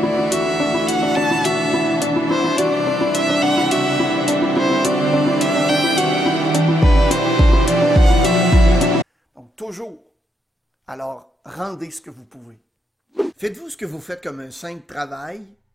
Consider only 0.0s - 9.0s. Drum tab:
HH |-x-x-x-x|-x-x-x-x|-x-x-x-x|-x-x-x-x|
BD |--------|--------|--------|o-o-o-o-|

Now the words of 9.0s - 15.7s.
Donc, toujours. Alors, rendez ce que vous pouvez. Faites-vous ce que vous faites comme un simple travail